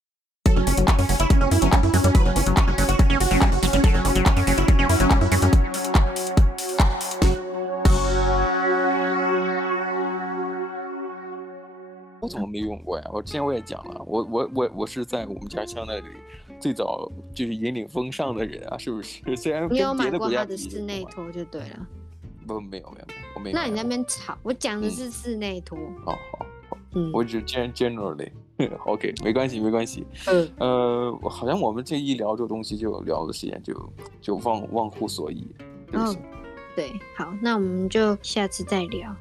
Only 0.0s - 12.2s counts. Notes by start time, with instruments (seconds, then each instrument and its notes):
0.46 acid bass F#3, analog synth pad F#4, supersaw synth A4, kick, closed hi-hat
0.56 analog synth bass F#1, supersaw synth C#4, analog synth pad C#5
0.67 analog synth bass F#1, supersaw synth C#4, acid bass G4, open hi-hat
0.77 analog synth bass F#1, acid bass F#3, closed hi-hat
0.88 supersaw synth C#4, kick, clap, closed hi-hat
0.99 analog synth bass F#2, acid bass F#3, supersaw synth C#4, open hi-hat
1.09 analog synth bass F#1, acid bass F#3, supersaw synth C#4, open hi-hat
1.20 analog synth bass F#1, supersaw synth E4, closed hi-hat
1.30 acid bass F#3, supersaw synth C#4, kick, closed hi-hat
1.41 analog synth bass F#1, acid bass C#4, supersaw synth C#4
1.51 analog synth bass F#2, wobble bass B3, supersaw synth E4, open hi-hat
1.62 analog synth bass G1, acid bass F#3, wobble bass B3, supersaw synth C#4, closed hi-hat
1.73 acid bass G3, supersaw synth C#4, kick, clap, closed hi-hat
1.83 analog synth bass F#2, supersaw synth E4
1.94 analog synth bass F#2, acid bass F#3, supersaw synth C#4, open hi-hat
2.04 analog synth bass F#2, acid bass G3, supersaw synth C#4, closed hi-hat
2.09 analog synth pad F#5
2.15 acid bass F#3, supersaw synth B4, kick, closed hi-hat
2.25 analog synth bass F#1, supersaw synth C#4
2.36 analog synth bass F#1, wobble bass B3, supersaw synth C#4, acid bass G4, open hi-hat
2.46 analog synth bass F#1, acid bass F#3, wobble bass B3, closed hi-hat
2.57 supersaw synth C#4, kick, clap, closed hi-hat
2.68 analog synth bass F#1, acid bass F#3, supersaw synth C#4
2.78 analog synth bass F#1, acid bass F#3, supersaw synth C#4, open hi-hat
2.89 analog synth bass F#1, supersaw synth F#4, closed hi-hat
2.99 acid bass F#3, supersaw synth C#4, kick, closed hi-hat
3.10 analog synth bass F#1, acid bass C#4, supersaw synth C#4
3.20 analog synth bass F#1, supersaw synth F#4, open hi-hat
3.31 analog synth bass F#1, acid bass F#3, supersaw synth C#4, open hi-hat
3.42 acid bass G3, supersaw synth C#4, kick, clap, closed hi-hat
3.52 analog synth bass F#1, supersaw synth F#4
3.63 analog synth bass F#1, acid bass F#3, supersaw synth C#4, open hi-hat
3.73 analog synth bass F#1, acid bass G3, supersaw synth C#4, closed hi-hat
3.84 synth drone F#3 C#4, acid bass F#3, supersaw synth A4, kick, closed hi-hat
3.94 analog synth bass F#1, supersaw synth C#4
4.05 analog synth bass F#1, supersaw synth C#4, acid bass G4, open hi-hat
4.15 analog synth bass F#1, acid bass F#3, closed hi-hat
4.26 supersaw synth C#4, kick, clap, closed hi-hat
4.37 analog synth bass F#2, acid bass F#3, supersaw synth C#4, open hi-hat
4.47 analog synth bass F#1, acid bass F#3, supersaw synth C#4, open hi-hat
4.58 analog synth bass F#1, supersaw synth E4, closed hi-hat
4.68 acid bass F#3, supersaw synth C#4, kick, closed hi-hat
4.79 analog synth bass F#1, acid bass C#4, supersaw synth C#4
4.89 analog synth bass F#2, supersaw synth E4, open hi-hat
5.00 analog synth bass G1, acid bass F#3, supersaw synth C#4, closed hi-hat
5.11 acid bass G3, supersaw synth C#4, kick, clap, closed hi-hat
5.21 analog synth bass F#2, supersaw synth E4
5.32 analog synth bass F#2, acid bass F#3, supersaw synth C#4, open hi-hat
5.42 analog synth bass F#2, acid bass G3, supersaw synth C#4, closed hi-hat
5.53 kick, closed hi-hat
5.74 open hi-hat
5.84 closed hi-hat
5.95 kick, clap, closed hi-hat
6.16 open hi-hat
6.27 closed hi-hat
6.37 kick, closed hi-hat
6.58 open hi-hat
6.69 open hi-hat
6.80 kick, clap, closed hi-hat
7.01 open hi-hat
7.11 closed hi-hat
7.22 analog synth bass F#1, synth drone F#3 C#4, acid bass F#3, supersaw synth F#4, analog synth pad F#4, kick, snare
7.28 analog synth pad C#5
7.34 analog synth pad F#5
7.85 analog synth bass F#1, acid bass F#3, supersaw synth F#4, kick, crash